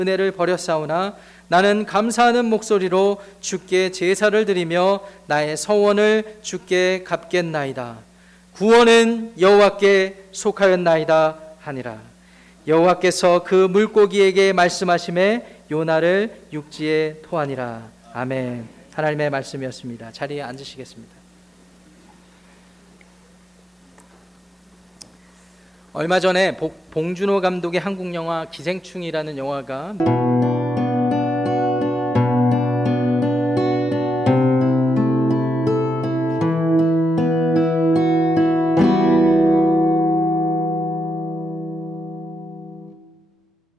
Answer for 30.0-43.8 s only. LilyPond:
\new Staff \with { instrumentName = "Steel-string acoustic guitar" } { \time 6/8 \key e \minor \tempo 4. = 54 b,8 d'8 b8 d'8 fis'8 d'8 | b,8 d'8 b8 d'8 fis'8 d'8 | c8 e'8 a8 e'8 a'8 e'8 | e8 e'8 b8 e'8 fis'8 e'8 |
<e g b e' fis'>2.~ | <e g b e' fis'>2. | }